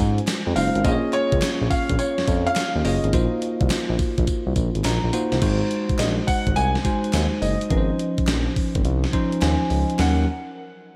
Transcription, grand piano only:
Already playing: G#5
0.56 F5
0.84 D#5
1.13 C#5
1.70 F5
1.99 C#5
2.46 F5
2.85 D#5
5.99 D#5
6.27 F#5
6.56 G#5
7.42 D#5
10.00 F#5

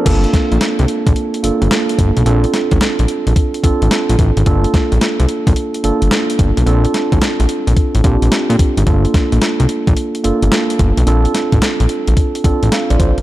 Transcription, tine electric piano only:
Already playing: C4
0.05 A#3 D4 F4 A4
1.43 A#3 D4 F4 A4
2.26 C4 D4 F4 A4
3.63 C4 D4 F4 A4
4.46 A#3 D4 F4 A4
5.83 A#3 D4 F4 A4
6.66 C4 D4 F4 A4
8.04 C4 D4 F4 G4
8.86 A3 D4 F4 A4
8.93 A#3
10.24 A#3 D4 F4 A4
11.06 C4 D4 F4 A4
12.44 C4 D4 F4 A4
12.72 A4 F5
12.90 F4 D5
13.00 C5
13.18 D4 A#4

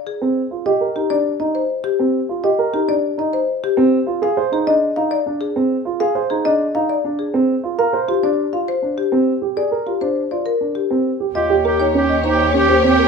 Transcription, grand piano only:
0.22 C4
0.51 F4
0.66 G4
0.81 A#4
0.95 D#4
1.10 D4
1.40 D#4
1.99 C4
2.29 F4
2.44 G4
2.59 A#4
2.73 D#4
2.88 D4
3.18 D#4
3.77 C4
4.07 F4
4.22 G#4
4.37 C5
4.52 D#4
4.67 D4
4.97 D#4
5.26 D4
5.56 C4
5.85 F4
6.00 G#4
6.15 C5
6.30 D#4
6.45 D4
6.75 D#4
7.05 D4
7.34 C4
7.64 F4
7.78 A#4
7.93 C5
8.08 F4
8.23 D4
8.53 F4
8.82 D4
9.12 C4
9.42 G4
9.57 G#4
9.71 A#4
9.86 F4
10.01 D4
10.31 F4
10.61 D4
10.91 C4
11.20 G4
11.35 F4
11.50 G4
11.65 A#4
11.80 D#4
11.94 C#4
12.24 D#4
12.54 C#4
12.69 G4
12.84 C4
12.99 A#4

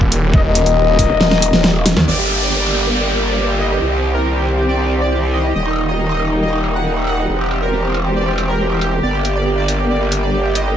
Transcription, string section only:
Already playing: D#3 G3 A#3
2.07 D3 G3 A#3
3.81 D#3 C4
5.55 G3 A#3
7.29 E3 C4
9.03 D3 G3 A#3

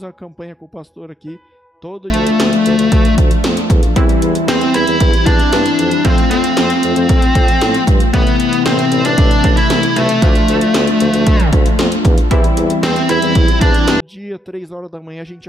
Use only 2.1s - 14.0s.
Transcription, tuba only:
2.14 D2
2.40 D2
2.66 D2
2.79 D2
2.92 D2
3.18 D2
3.44 F2
3.70 E2
3.96 E2
4.22 E2
4.48 E2
4.74 E2
4.87 E2
5.01 E2
5.26 E2
5.53 G2
5.79 F2
6.05 F2
6.31 F2
6.57 F2
6.83 F2
6.96 F2
7.09 F2
7.35 F2
7.61 A2
7.87 G2
8.14 A1
8.66 A1
8.92 A1
9.05 A1
9.18 A1
9.44 A1
9.70 C2
9.96 B1
10.22 D2
10.48 D2
10.74 D2
11.01 D2
11.14 D2
11.27 D2
11.53 D2
11.79 F2
12.05 E2
12.31 E2
12.57 E2
12.83 E2
13.09 E2
13.22 E2
13.35 E2
13.61 E2
13.88 G2

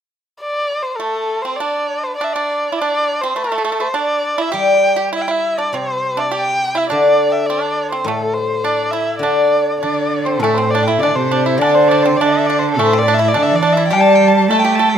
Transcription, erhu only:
0.41 D5
0.83 C5
0.97 A4
1.42 C5
1.56 D5
2.04 C5
2.16 D5
2.24 E5
2.33 D5
2.79 D5
3.21 C5
3.38 A4
3.81 C5
3.96 D5
4.42 E5
4.55 G5
5.16 E5
5.22 G5
5.31 E5
5.58 D5
5.76 C5
6.17 D5 E5
6.33 G5
6.77 E5
6.90 D5
7.30 E5 G5
7.46 D5
7.92 C5
8.07 A4
8.34 C5
8.64 D5
8.91 E5
9.19 D5
9.81 D5
10.25 C5
10.40 A4
10.54 C5
10.70 D5
10.84 G5
11.00 D5
11.16 C5
11.32 D5
11.46 E5
11.59 D5
11.75 C5
11.88 D5
12.03 C5
12.17 D5
12.33 E5
12.46 D5
12.59 C5
12.71 A4
12.86 C5
12.99 D5
13.14 E5
13.29 D5
13.43 E5
13.56 D5
13.73 E5
13.88 G5
14.01 A5
14.15 G5
14.28 A5
14.45 A5
14.59 G5
14.75 A5
14.89 G5

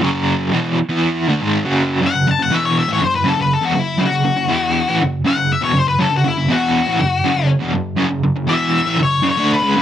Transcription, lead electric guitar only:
2.06 F#5
2.31 A5
2.42 F#5
2.55 E5
2.65 C#5
2.79 E5
2.93 C#5
3.02 C5
3.15 B4
3.28 A4
3.41 B4
3.53 A4
3.65 F#4
3.79 E4
4.05 F#4
5.27 F#5
5.53 E5
5.64 C#5
5.78 C5
5.88 B4
6.01 A4
6.17 F#4
6.28 E4
6.52 F#4
8.49 E5
9.03 C#5
9.29 C#5
9.53 B4

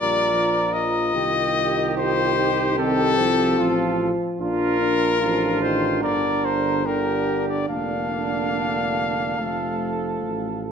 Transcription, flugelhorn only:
Already playing: A#4
1.15 G4
3.59 F4
4.40 F4
5.22 F4
6.02 A#4
6.86 G4
7.69 D4
9.39 A4

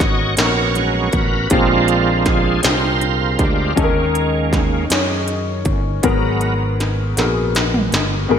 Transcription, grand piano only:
Already playing: G#2 B3 C#4 F#4 A#4
0.37 B3 C#4 F#4 A#4
1.50 A#2 C4 D4 G4 G#4
2.63 C4 D4 G4 G#4
3.75 D#3 C#4 D#4 G#4 A4
3.84 A#4
4.89 C#4 D#4 G#4 C#5
6.03 G#2 B3 F#4 G#4 A#4
7.17 B3 F#4 G#4 A#4
8.28 G#2 B3 F#4 G#4 A#4

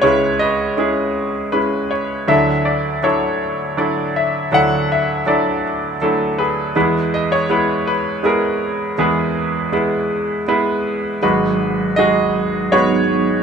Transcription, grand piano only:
Already playing: G#3 C#4 E4 B4 C#5 D#5 E5
0.01 C#2 C#3 G#3 C#4 E4 B4 C#5
0.39 B4 D#5
0.77 G#3 C#4 E4 G#4
1.52 G#3 C#4 E4 B4
1.91 C#5
2.27 D2 D3 F#3 D4 E4 A4 E5
2.65 D5
3.03 F#3 D4 E4 A4 C#5
3.77 F#3 D4 E4 A4 D5
4.16 E5
4.52 D2 D3 F#3 D4 E4 A4 F#5
4.92 E5
5.26 F#3 D4 E4 A4 D5
6.02 F#3 A3 D4 E4 A4
6.38 G#4 B4
6.76 E2 E3 G#3 B3 E4 B4
7.14 D#5
7.32 C#5
7.50 G#3 B3 E4 B4
7.87 B4
8.23 G#3 B3 E4 G#4 A#4
8.98 E2 E3 G#3 B3 E4 G#4 B4
9.72 G#3 B3 E4 B4
10.48 G#3 B3 E4 B4
11.22 G#1 G#2 G#3 D#4 F#4 B4
11.96 G#3 D#4 F#4 G#4 D#5
12.72 G#3 D#4 F#4 B4 C#5

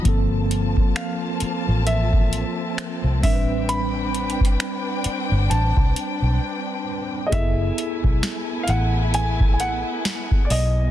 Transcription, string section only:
0.05 A#3 C4 F4 A5
3.23 D4 B4 G5
7.32 A3 B3 E4 G#5

